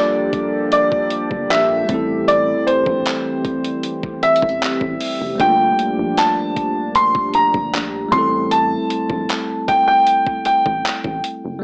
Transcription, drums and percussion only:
0.33 kick, closed hi-hat
0.72 closed hi-hat
0.92 kick
1.10 closed hi-hat
1.31 kick
1.51 clap, closed hi-hat
1.89 kick, closed hi-hat
2.28 closed hi-hat
2.67 closed hi-hat
2.86 kick
3.06 clap, closed hi-hat
3.45 kick, closed hi-hat
3.65 closed hi-hat
3.83 closed hi-hat
4.03 kick
4.23 closed hi-hat
4.36 closed hi-hat
4.42 kick
4.49 closed hi-hat
4.62 clap, closed hi-hat
4.81 kick
5.01 open hi-hat
5.40 kick, closed hi-hat
5.79 closed hi-hat
6.17 clap, closed hi-hat
6.56 kick, closed hi-hat
6.95 closed hi-hat
7.15 kick
7.34 closed hi-hat
7.54 kick
7.74 clap, closed hi-hat
8.12 kick, closed hi-hat
8.51 closed hi-hat
8.90 closed hi-hat
9.10 kick
9.29 clap, closed hi-hat
9.68 kick, closed hi-hat
10.07 closed hi-hat
10.27 kick
10.45 closed hi-hat
10.66 kick
10.85 clap, closed hi-hat
11.04 kick
11.24 closed hi-hat

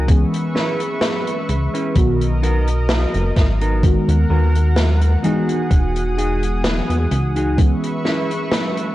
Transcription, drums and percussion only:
0.08 kick, closed hi-hat
0.34 closed hi-hat
0.56 snare
0.80 closed hi-hat
1.01 snare, closed hi-hat
1.27 closed hi-hat
1.49 closed hi-hat
1.75 closed hi-hat
1.96 kick, closed hi-hat
2.21 closed hi-hat
2.43 closed hi-hat
2.68 closed hi-hat
2.89 snare, closed hi-hat
3.14 closed hi-hat
3.36 kick, snare, closed hi-hat
3.61 closed hi-hat
3.83 kick, closed hi-hat
4.09 closed hi-hat
4.55 closed hi-hat
4.76 snare, closed hi-hat
5.01 closed hi-hat
5.24 closed hi-hat
5.49 closed hi-hat
5.71 kick, closed hi-hat
5.96 closed hi-hat
6.18 closed hi-hat
6.43 closed hi-hat
6.64 snare, closed hi-hat
6.90 closed hi-hat
7.11 closed hi-hat
7.36 closed hi-hat
7.58 kick, closed hi-hat
7.84 closed hi-hat
8.05 snare
8.31 closed hi-hat
8.52 snare, closed hi-hat
8.77 closed hi-hat

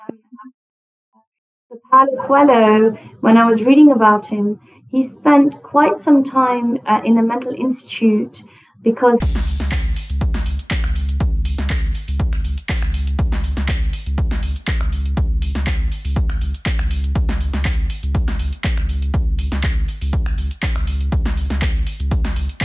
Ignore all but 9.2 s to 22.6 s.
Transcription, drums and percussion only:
9.22 kick, closed hi-hat, crash
9.35 snare
9.47 open hi-hat
9.60 snare, closed hi-hat
9.72 kick, clap, closed hi-hat
9.96 open hi-hat
10.10 closed hi-hat
10.21 kick, closed hi-hat
10.34 finger snap, snare, open hi-hat
10.46 open hi-hat
10.59 closed hi-hat
10.71 kick, clap, closed hi-hat
10.84 finger snap
10.96 open hi-hat
11.09 closed hi-hat
11.20 kick, closed hi-hat
11.45 open hi-hat
11.58 snare, closed hi-hat
11.70 kick, clap, closed hi-hat
11.95 open hi-hat
12.08 open hi-hat
12.20 kick, closed hi-hat
12.33 finger snap
12.44 open hi-hat
12.58 closed hi-hat
12.69 kick, clap, closed hi-hat
12.82 finger snap
12.94 open hi-hat
13.07 closed hi-hat
13.19 kick, closed hi-hat
13.32 snare
13.44 open hi-hat
13.57 snare, closed hi-hat
13.68 kick, clap, closed hi-hat
13.93 open hi-hat
14.06 closed hi-hat
14.18 kick, closed hi-hat
14.31 finger snap, snare, open hi-hat
14.43 open hi-hat
14.56 closed hi-hat
14.68 kick, clap, closed hi-hat
14.81 finger snap
14.92 open hi-hat
15.06 closed hi-hat
15.17 kick, closed hi-hat
15.42 open hi-hat
15.55 snare, closed hi-hat
15.67 kick, clap, closed hi-hat
15.92 open hi-hat
16.05 open hi-hat
16.16 kick, closed hi-hat
16.30 finger snap
16.41 open hi-hat
16.54 closed hi-hat
16.66 kick, clap, closed hi-hat
16.79 finger snap
16.91 open hi-hat
17.04 closed hi-hat
17.15 kick, closed hi-hat
17.29 snare
17.40 open hi-hat
17.53 snare, closed hi-hat
17.65 kick, clap, closed hi-hat
17.90 open hi-hat
18.03 closed hi-hat
18.15 kick, closed hi-hat
18.28 finger snap, snare, open hi-hat
18.39 open hi-hat
18.53 closed hi-hat
18.64 kick, clap, closed hi-hat
18.77 finger snap
18.89 open hi-hat
19.02 closed hi-hat
19.14 kick, closed hi-hat
19.39 open hi-hat
19.52 snare, closed hi-hat
19.63 kick, clap, closed hi-hat
19.88 open hi-hat
20.01 open hi-hat
20.13 kick, closed hi-hat
20.26 finger snap
20.38 open hi-hat
20.51 closed hi-hat
20.63 kick, clap, closed hi-hat
20.76 finger snap
20.87 open hi-hat
21.01 closed hi-hat
21.12 kick, closed hi-hat
21.25 snare
21.37 open hi-hat
21.50 snare, closed hi-hat
21.62 kick, clap, closed hi-hat
21.87 open hi-hat
22.00 closed hi-hat
22.11 kick, closed hi-hat
22.25 finger snap, snare, open hi-hat
22.36 open hi-hat
22.49 closed hi-hat
22.61 kick, clap, closed hi-hat

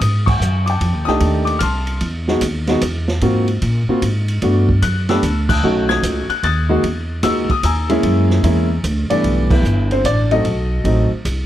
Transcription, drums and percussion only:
0.01 kick, hi-hat pedal, ride
0.27 kick, crash
0.41 hi-hat pedal
0.67 ride
0.81 kick, ride
1.07 snare
1.20 kick, ride
1.47 ride
1.60 kick, hi-hat pedal, ride
1.87 ride
2.01 kick, ride
2.28 snare
2.41 kick, hi-hat pedal, ride
2.67 snare, ride
2.81 kick, hi-hat pedal, ride
3.08 snare
3.21 kick, ride
3.48 ride
3.62 kick, ride
4.02 kick, hi-hat pedal, ride
4.28 ride
4.42 kick, ride
4.69 kick
4.82 kick, hi-hat pedal, ride
5.09 snare, ride
5.23 kick, hi-hat pedal, ride
5.49 kick, crash
5.89 snare
6.03 kick, hi-hat pedal, ride
6.30 ride
6.43 kick, ride
6.83 kick, ride
7.23 kick, snare, hi-hat pedal, ride
7.50 kick, ride
7.63 kick, hi-hat pedal, ride
7.90 ride
8.03 kick, ride
8.30 snare
8.44 kick, ride
8.84 kick, hi-hat pedal, ride
9.10 ride
9.24 kick, ride
9.50 kick, crash
9.65 hi-hat pedal
9.91 ride
10.04 kick, hi-hat pedal, ride
10.31 ride
10.45 kick, ride
10.85 kick, ride
11.25 kick, hi-hat pedal, ride

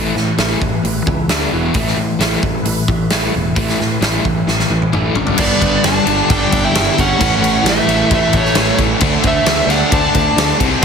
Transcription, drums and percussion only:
0.17 snare
0.38 snare, open hi-hat
0.62 kick
0.85 open hi-hat
1.07 kick
1.29 snare, open hi-hat
1.74 kick, open hi-hat
1.87 snare
2.20 snare, open hi-hat
2.43 kick
2.65 open hi-hat
2.88 kick
3.10 snare, open hi-hat
3.56 kick, open hi-hat
3.69 snare
3.81 snare
4.02 snare, open hi-hat
4.25 kick
4.48 snare
4.59 snare
4.82 high tom
4.93 mid tom
5.15 floor tom
5.27 floor tom
5.38 kick, crash
5.62 kick, crash
5.84 snare, crash
6.07 crash
6.30 kick, crash
6.52 kick, crash
6.75 snare, crash
6.98 kick, crash
7.21 kick, crash
7.44 crash
7.66 snare, crash
7.89 crash
8.11 kick, crash
8.33 kick, crash
8.45 snare
8.55 snare, crash
8.78 kick, crash
9.00 kick, crash
9.23 kick, crash
9.46 snare, crash
9.70 snare, crash
9.92 kick, crash
10.15 kick, crash
10.38 snare, crash
10.60 kick, crash

